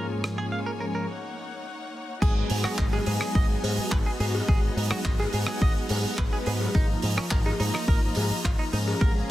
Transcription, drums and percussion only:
0.24 cross-stick medium
2.22 kick loud
2.22 crash loud
2.50 open hi-hat loud
2.64 cross-stick medium
2.78 kick loud
2.78 clap loud
2.93 cowbell medium
3.06 open hi-hat loud
3.21 cross-stick medium
3.35 kick loud
3.64 open hi-hat loud
3.64 cowbell medium
3.92 kick loud
3.92 clap loud
4.20 open hi-hat medium
4.35 cowbell medium
4.48 kick loud
4.77 open hi-hat loud
4.91 cross-stick medium
5.05 kick loud
5.05 clap loud
5.20 cowbell medium
5.33 open hi-hat loud
5.47 cross-stick medium
5.62 kick loud
5.89 open hi-hat loud
5.89 cowbell medium
6.18 kick loud
6.18 clap loud
6.46 open hi-hat loud
6.61 cowbell medium
6.75 kick loud
7.02 open hi-hat loud
7.18 cross-stick medium
7.31 kick loud
7.31 clap loud
7.46 cowbell medium
7.60 open hi-hat loud
7.75 cross-stick medium
7.88 kick loud
8.15 open hi-hat loud
8.15 cowbell medium
8.45 kick loud
8.45 clap loud
8.73 open hi-hat loud
8.88 cowbell loud
9.01 kick loud

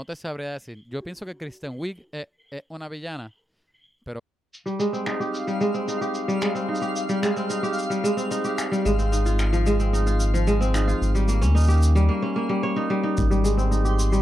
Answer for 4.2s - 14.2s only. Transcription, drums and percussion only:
4.54 shaker medium
4.67 shaker soft
4.80 shaker medium
4.94 shaker soft
5.06 finger snap medium
5.06 shaker soft
5.21 shaker soft
5.34 shaker medium
5.48 shaker soft
5.61 shaker soft
5.74 shaker soft
5.88 shaker medium
6.02 shaker soft
6.14 shaker soft
6.29 shaker soft
6.42 finger snap medium
6.42 shaker medium
6.55 shaker soft
6.75 shaker soft
6.82 shaker soft
6.96 shaker medium
7.09 shaker soft
7.23 finger snap medium
7.23 shaker soft
7.37 shaker soft
7.50 shaker medium
7.64 shaker soft
7.73 shaker soft
7.78 shaker medium
7.82 shaker soft
7.91 shaker soft
8.05 shaker medium
8.18 shaker soft
8.31 shaker medium
8.44 shaker soft
8.58 finger snap medium
8.58 shaker medium
8.73 shaker soft
8.86 shaker medium
8.99 shaker soft
9.13 shaker medium
9.26 shaker soft
9.39 finger snap medium
9.39 shaker soft
9.53 shaker soft
9.67 shaker medium
9.80 shaker soft
9.95 shaker medium
10.07 shaker soft
10.20 shaker medium
10.35 shaker soft
10.47 shaker medium
10.62 shaker soft
10.74 finger snap medium
10.74 shaker medium
10.89 shaker soft
11.03 shaker soft
11.16 shaker soft
11.28 shaker medium
11.42 shaker soft
11.57 shaker soft
11.60 shaker soft
11.63 shaker soft
11.67 shaker soft
11.70 shaker soft
11.73 shaker soft
11.77 shaker soft
11.80 shaker soft
11.83 shaker medium
11.96 shaker soft
13.18 kick loud
13.18 shaker medium
13.32 shaker soft
13.45 shaker medium
13.59 shaker soft
13.72 shaker medium
13.85 shaker soft
13.99 shaker medium
14.13 shaker soft

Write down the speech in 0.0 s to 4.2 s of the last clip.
te sabría decir. Yo pienso que Kristen Wiig es, es una villana, pero